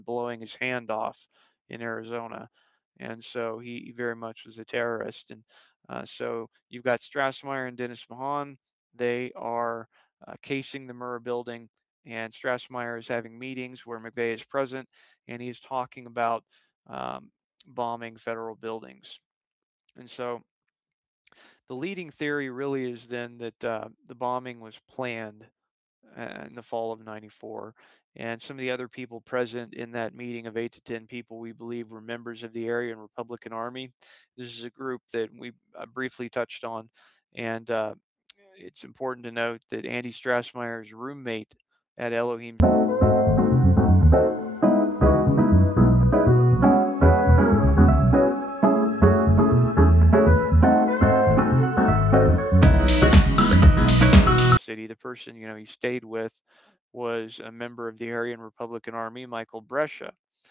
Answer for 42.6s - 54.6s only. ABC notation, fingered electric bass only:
X:1
M:4/4
L:1/16
Q:"Swing 16ths" 1/4=120
K:C#m
V:1 name="Fingered electric bass" clef=bass
z3 G,, z G,,, z ^B,, F,, G,, F,, D,, z4 | z3 C,, z C, z F,, z B,,,2 z2 B,,2 B,,, | z3 E,, z E,,, z G,, C,, E,, C,, B,,, z4 | z3 F,, z F,,, z B,, z E,,2 z2 E,, z E,, |
z3 G,, z G,,, z ^B,, z2 G,,,3 F,, z F,, | z3 C,, z C, z F,, z B,,,2 z2 B,,2 B,,, |]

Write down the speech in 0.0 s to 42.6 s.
blowing his hand off in Arizona. And so he very much was a terrorist. And uh, so you've got Strassmeir and Dennis Mahon. They are uh, casing the Murrah building and Strassmeir is having meetings where McVeigh is present, and he's talking about um, bombing federal buildings. And so the leading theory really is then that uh, the bombing was planned uh, in the fall of 94. And some of the other people present in that meeting of eight to 10 people, we believe were members of the Aryan Republican Army. This is a group that we uh, briefly touched on. And uh, it's important to note that Andy Strassmeir's roommate at Elohim